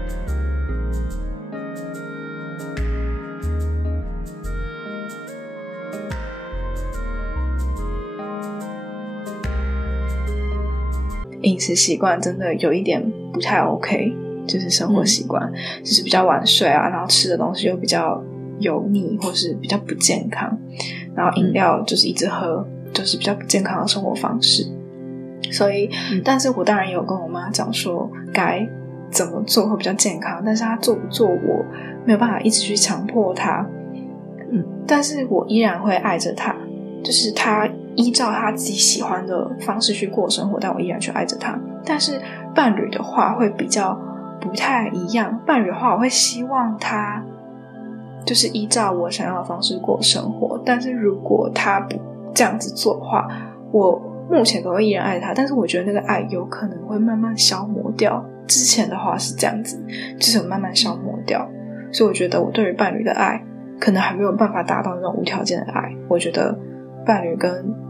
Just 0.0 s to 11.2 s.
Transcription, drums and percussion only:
0.10 shaker medium
0.28 shaker medium
0.93 shaker medium
1.11 shaker medium
1.76 shaker medium
1.94 shaker medium
2.60 shaker medium
2.77 finger snap medium
2.77 kick loud
2.77 shaker medium
3.43 shaker medium
3.60 shaker medium
4.27 shaker medium
4.44 shaker medium
5.10 shaker medium
5.27 shaker medium
5.93 shaker medium
6.10 finger snap medium
6.10 kick loud
6.10 shaker medium
6.76 shaker medium
6.93 shaker medium
7.59 shaker medium
7.76 shaker medium
8.43 shaker medium
8.61 shaker medium
9.26 shaker medium
9.44 finger snap medium
9.44 kick loud
9.44 shaker medium
10.09 shaker medium
10.27 shaker medium
10.93 shaker medium
11.10 shaker medium

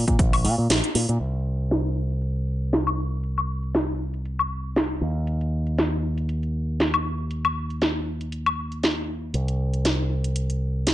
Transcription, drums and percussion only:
0.08 kick medium
0.08 closed hi-hat medium
0.19 kick loud
0.19 closed hi-hat medium
0.33 open hi-hat medium
0.33 high woodblock medium
0.45 open hi-hat loud
0.70 snare loud
0.70 closed hi-hat medium
0.84 closed hi-hat soft
0.95 open hi-hat loud
1.09 closed hi-hat soft
1.60 closed hi-hat soft
1.71 snare loud
1.71 closed hi-hat medium
2.10 closed hi-hat soft
2.22 closed hi-hat medium
2.36 closed hi-hat soft
2.73 snare loud
2.73 closed hi-hat medium
2.87 high woodblock medium
3.24 closed hi-hat medium
3.38 closed hi-hat soft
3.38 high woodblock soft
3.63 closed hi-hat soft
3.74 snare loud
3.74 closed hi-hat medium
4.14 closed hi-hat soft
4.25 closed hi-hat medium
4.39 closed hi-hat soft
4.39 high woodblock medium
4.76 snare loud
4.76 closed hi-hat medium
5.27 closed hi-hat medium
5.41 closed hi-hat soft
5.67 closed hi-hat soft
5.78 snare loud
5.78 closed hi-hat medium
6.18 closed hi-hat soft
6.29 closed hi-hat medium
6.43 closed hi-hat soft
6.80 snare loud
6.80 closed hi-hat medium
6.94 high woodblock medium
7.31 closed hi-hat medium
7.45 closed hi-hat soft
7.45 high woodblock medium
7.70 closed hi-hat soft
7.82 snare loud
7.82 closed hi-hat medium
8.21 closed hi-hat soft
8.32 closed hi-hat medium
8.46 closed hi-hat soft
8.46 high woodblock medium
8.72 closed hi-hat soft
8.83 snare loud
8.83 closed hi-hat medium
9.34 closed hi-hat medium
9.48 closed hi-hat soft
9.74 closed hi-hat soft
9.85 snare medium
9.85 closed hi-hat medium
10.24 closed hi-hat soft
10.36 closed hi-hat medium
10.50 closed hi-hat soft
10.87 snare loud
10.87 closed hi-hat medium

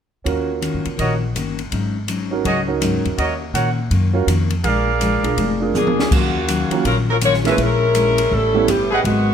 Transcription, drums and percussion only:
0.26 kick soft
0.26 ride soft
0.62 hi-hat pedal soft
0.62 ride medium
0.85 ride soft
0.99 kick soft
0.99 ride medium
1.36 hi-hat pedal soft
1.36 ride medium
1.59 ride soft
1.72 kick soft
1.72 ride soft
2.08 hi-hat pedal medium
2.08 ride medium
2.45 kick soft
2.45 ride soft
2.82 hi-hat pedal medium
2.82 ride medium
3.05 ride soft
3.18 kick soft
3.18 ride soft
3.55 hi-hat pedal soft
3.55 ride medium
3.91 kick soft
3.91 ride soft
4.28 hi-hat pedal soft
4.28 ride medium
4.50 ride soft
4.64 kick soft
4.64 ride medium
5.01 hi-hat pedal medium
5.01 ride medium
5.24 ride soft
5.38 kick soft
5.38 ride medium
5.75 hi-hat pedal medium
5.75 mid tom soft
5.87 mid tom soft
5.99 snare medium
6.11 kick medium
6.11 crash medium
6.48 hi-hat pedal medium
6.48 ride medium
6.71 ride soft
6.85 kick soft
6.85 ride medium
7.21 hi-hat pedal medium
7.21 ride medium
7.34 snare soft
7.45 snare soft
7.45 ride soft
7.58 kick soft
7.58 ride medium
7.95 hi-hat pedal medium
7.95 ride medium
8.18 ride medium
8.32 kick soft
8.68 hi-hat pedal medium
8.68 ride medium
9.05 kick soft
9.05 ride soft

